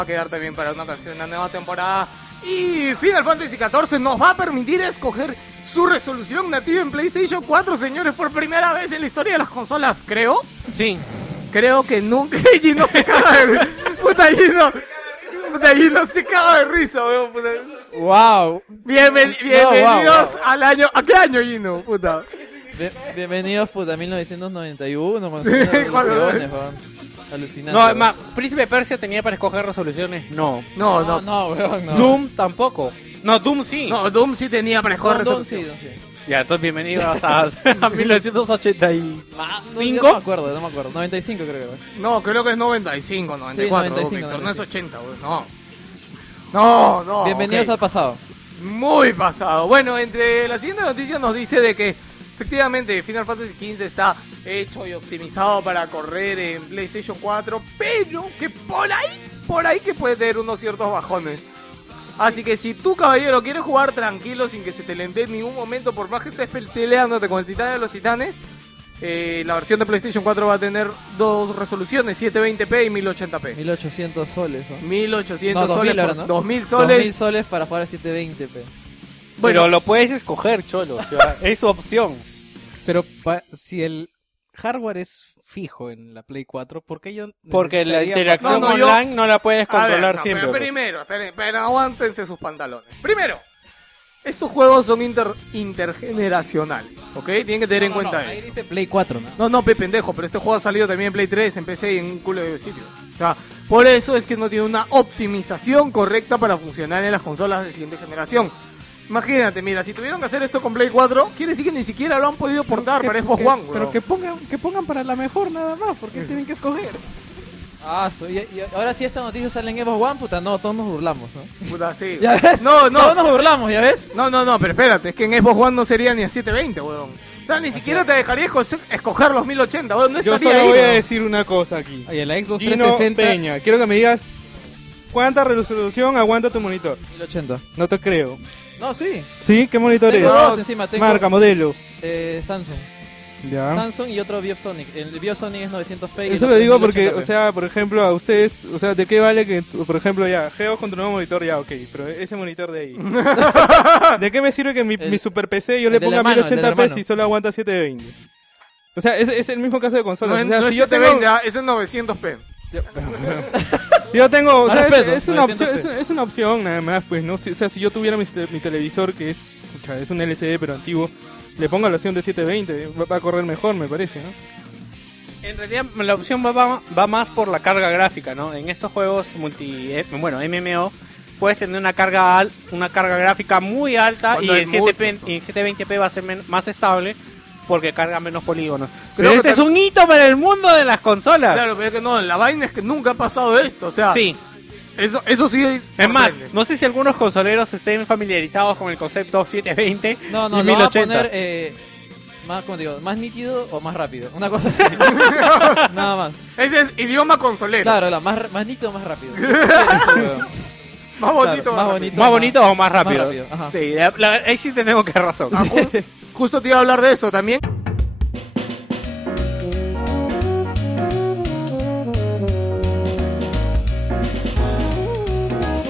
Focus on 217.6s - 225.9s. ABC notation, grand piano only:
X:1
M:4/4
L:1/8
Q:"Swing" 1/4=173
K:Ebm
V:1 name="Grand piano"
z8 | z [G,B,DEF] z4 z [G,B,DEF] | z3 [G,B,DEF] z4 | z8 |
[G,B,DEF] z4 [G,B,DEF] z2 | [A,B,CEG] z4 [A,B,CEG] z2 |]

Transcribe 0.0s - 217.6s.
a quedar también para una canción de la nueva temporada. Y Final Fantasy XIV nos va a permitir escoger su resolución nativa en PlayStation 4, señores, por primera vez en la historia de las consolas, creo. Sí. Creo que nunca Gino se caga de Puta Gino. Puta Gino se caga de risa, weón. puta. Wow. Bienven- No, bienvenidos wow, wow. al año. ¿A qué año, Gino? Puta. Bien- bienvenidos, puta, 1991, más Sí, resoluciones. Alucinante. No, weón. es más, Príncipe Persia tenía para escoger resoluciones. No. No, No, no. no, weón, no. Doom tampoco. No, Doom sí. No, Doom sí tenía para escoger Doom, Doom, sí, resolución. Doom, sí. Ya, entonces bienvenidos a, a 1985. No, me acuerdo, no me acuerdo. 95 creo que fue. No, creo que es 95, 94, 95, Víctor, no es 95. 80, weón, no. No, no. Bienvenidos al pasado. Muy pasado. Bueno, entre las siguientes noticias nos dice de que efectivamente Final Fantasy XV está hecho y optimizado para correr en PlayStation 4, pero que por ahí, por ahí que puede tener unos ciertos bajones. Así que si tú, caballero, quieres jugar tranquilo sin que se te lente en ningún momento, por más que estés peleándote con el titán de los titanes, eh, la versión de PlayStation 4 va a tener dos resoluciones, 720p y 1080p. 1800 soles, ¿no? 1800 No, soles 2000 ahora, por- ¿no? 2000 soles. 2000 soles para jugar a 720p. Pero lo puedes escoger, cholo. o sea, es tu opción. Pero pa- si el hardware es fijo en la Play 4, ¿por qué yo Porque la necesitaría interacción No, no, yo- online no la puedes A ver, controlar no, siempre. pero pues. primero, esperen, esperen, aguántense sus pantalones. Primero, estos juegos son inter- intergeneracionales, ¿ok? Tienen que tener en cuenta Ahí eso. dice Play 4, ¿no? No, no, pe pendejo, pero este juego ha salido también en Play 3, en PC y en un culo de sitios. O sea, por eso es que no tiene una optimización correcta para funcionar en las consolas de siguiente generación. Imagínate, mira, si tuvieron que hacer esto con Play 4, quiere decir que ni siquiera lo han podido portar para Xbox Que- One, Pero weón. que pongan, que pongan para la mejor nada más, porque tienen que escoger. Ah, so- y, y ahora sí esta noticia sale en Xbox One, puta, no, todos nos burlamos, ¿no? Puta, sí. ¿Ya ves? No, no. Todos nos burlamos, ¿ya ves? No, no, no, pero espérate, es que en Xbox One no sería ni a 720, weón. O sea, ni siquiera te dejaría esco- escoger los 1080, weón. No Yo estaría solo ahí, voy a decir una cosa aquí. Oye, la Xbox Gino 360 Peña, quiero que me digas cuánta resolución aguanta tu monitor. 1080. No te creo. No, sí. ¿Sí? ¿Qué monitor Tengo es? dos encima, tengo Marca, modelo. eh, Samsung. Ya. Samsung y otro Biosonic. El Biosonic es 900p. y el Eso lo digo porque, 1080p. o sea, por ejemplo, a ustedes, o sea, ¿de qué vale que, por ejemplo, ya, Geo con tu nuevo monitor, ya, ok, pero ese monitor de ahí. ¿De qué me sirve que mi, El- mi super PC yo el le del ponga hermano, el del 1080p hermano. si solo aguanta 720? O sea, es, es el mismo caso de No, consolas. es- o sea, no si es yo tengo, 720, ah, eso es 900p. yo tengo, o Más sea, es- respeto, es, una opción, 900p. es, una- es una opción nada más, pues, ¿no? Si- o sea, si yo tuviera mi, te- mi televisor, que es, pucha, es un LCD pero antiguo, le pongo la opción de 720, va, va a correr mejor, me parece, ¿no? En realidad la opción va, va, va más por la carga gráfica, ¿no? En estos juegos multi, eh, bueno, MMO, puedes tener una carga al- una carga gráfica muy alta Cuando y en, 7P y en 720p va a ser men- más estable porque carga menos polígonos. Pero que este es un hito para el mundo de las consolas. Claro, pero es que no, la vaina es que nunca ha pasado esto, o sea, Sí, eso, eso sí es más, no sé si algunos consoleros estén familiarizados con el concepto 720 No, no, y lo van a 1080. poner eh, más, ¿cómo digo? Más nítido o más rápido. Una cosa así. Nada más. Ese es idioma consolero. Claro, la más, más nítido o más rápido. Más bonito. Claro, más más bonito. ¿Más bonito o más rápido? Sí, la- la- ahí sí te tengo que razón. Ju- Justo te iba a hablar de eso también,